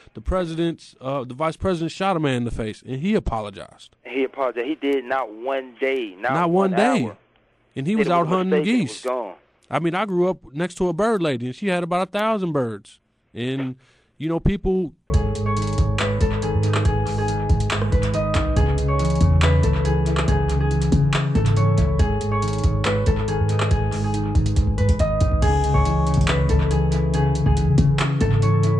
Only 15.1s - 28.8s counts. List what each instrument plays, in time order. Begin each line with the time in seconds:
Already playing: harp C#5
15.14 808-style bass G#1, clean electric guitar G#2, harp G#4, kick, closed hi-hat
15.35 clean electric guitar G#2, closed hi-hat
15.46 harp C#5
15.57 clean electric guitar D#3, closed hi-hat
15.62 closed hi-hat
15.67 closed hi-hat
15.73 closed hi-hat
15.78 808-style bass G#1, clean electric guitar G#2, kick, closed hi-hat
15.99 clean electric guitar G#2, harp B4, clap, closed hi-hat
16.21 808-style bass G#1, clean electric guitar G#2, harp A4, kick, closed hi-hat
16.42 clean electric guitar D#3, harp G#4, closed hi-hat
16.53 808-style bass G#2
16.63 clean electric guitar D#4, closed hi-hat
16.75 clap
16.85 808-style bass G#1, clean electric guitar G#2, harp G#4, kick, closed hi-hat
17.07 clean electric guitar G#2, open hi-hat
17.18 harp G#4
17.28 clean electric guitar D#3, closed hi-hat
17.49 808-style bass G#1, clean electric guitar G#2, kick, closed hi-hat
17.60 closed hi-hat
17.71 clean electric guitar G#2, clap, closed hi-hat
17.82 cross-stick
17.92 808-style bass G#1, clean electric guitar G#2, harp B4, kick, closed hi-hat
18.03 closed hi-hat
18.13 clean electric guitar D#3, harp D#5, closed hi-hat
18.35 808-style bass B1, clean electric guitar D#4, kick, clap, closed hi-hat
18.56 808-style bass C#2, clean electric guitar C#3, harp G#4, kick, closed hi-hat
18.78 clean electric guitar C#3, closed hi-hat
18.88 harp C#5
18.99 clean electric guitar E3, closed hi-hat
19.05 closed hi-hat
19.10 closed hi-hat
19.15 closed hi-hat
19.21 808-style bass E2, clean electric guitar C#3, kick, closed hi-hat
19.42 clean electric guitar C#3, harp B4, clap, closed hi-hat
19.63 808-style bass C#2, clean electric guitar C#3, harp A4, kick, closed hi-hat
19.85 clean electric guitar E3, harp G#4, closed hi-hat
20.06 clean electric guitar E4, closed hi-hat
20.17 clap
20.28 808-style bass C#2, clean electric guitar C#3, harp G#4, kick, closed hi-hat
20.49 clean electric guitar C#3, closed hi-hat
20.60 harp G#4
20.71 clean electric guitar E3, closed hi-hat
20.82 closed hi-hat
20.92 808-style bass C#3, clean electric guitar C#3, kick, closed hi-hat
21.13 clean electric guitar C#3, clap, closed hi-hat
21.35 808-style bass G#2, clean electric guitar C#3, harp A4, kick, closed hi-hat
21.46 closed hi-hat
21.56 clean electric guitar E3, harp C#5, closed hi-hat
21.78 808-style bass C#2, clean electric guitar E4, kick, closed hi-hat
21.99 808-style bass G#1, clean electric guitar G#2, harp G#4, kick, closed hi-hat
22.21 clean electric guitar G#2, closed hi-hat
22.31 harp C#5
22.42 clean electric guitar D#3, closed hi-hat
22.48 closed hi-hat
22.53 closed hi-hat
22.58 closed hi-hat
22.64 808-style bass G#1, clean electric guitar G#2, kick, closed hi-hat
22.85 clean electric guitar G#2, harp B4, clap, closed hi-hat
23.06 808-style bass G#1, clean electric guitar G#2, harp A4, kick, closed hi-hat
23.28 clean electric guitar D#3, harp G#4, closed hi-hat
23.39 808-style bass G#2
23.49 clean electric guitar D#4, closed hi-hat
23.60 clap
23.71 808-style bass G#1, clean electric guitar G#2, harp G#4, kick, closed hi-hat
23.92 clean electric guitar G#2, open hi-hat
24.04 harp G#4
24.14 clean electric guitar D#3, closed hi-hat
24.35 808-style bass G#1, clean electric guitar G#2, kick, closed hi-hat
24.46 closed hi-hat
24.56 808-style bass G#1, clean electric guitar G#2, kick, closed hi-hat
24.67 kick
24.78 clean electric guitar G#2, 808-style bass G#2, harp B4, closed hi-hat
24.89 808-style bass G#1, kick, closed hi-hat
24.99 clean electric guitar D#3, harp D#5, kick, closed hi-hat
25.20 808-style bass B1, clean electric guitar D#4, kick, closed hi-hat
25.32 kick
25.42 808-style bass C#2, clean electric guitar C#3, harp G#4, kick, closed hi-hat, crash
25.64 clean electric guitar C#3, closed hi-hat
25.74 808-style bass C#2, harp C#5, kick
25.85 clean electric guitar E3, closed hi-hat
26.07 clean electric guitar C#3, closed hi-hat
26.14 808-style bass C#2, kick, closed hi-hat
26.21 closed hi-hat
26.28 clean electric guitar C#3, harp B4, clap, closed hi-hat
26.49 808-style bass C#2, clean electric guitar C#3, harp A4, kick, closed hi-hat
26.71 clean electric guitar E3, harp G#4, closed hi-hat
26.92 clean electric guitar E4, closed hi-hat
27.14 clean electric guitar C#3, harp G#4, closed hi-hat
27.35 clean electric guitar C#3, closed hi-hat
27.46 808-style bass C#2, harp G#4, kick
27.57 clean electric guitar E3, closed hi-hat
27.67 808-style bass C#3
27.78 808-style bass C#3, clean electric guitar C#3, kick, closed hi-hat
27.99 clean electric guitar C#3, clap, closed hi-hat
28.21 808-style bass G#2, clean electric guitar C#3, harp A4, kick, closed hi-hat
28.42 clean electric guitar E3, harp C#5, closed hi-hat
28.63 clean electric guitar E4, closed hi-hat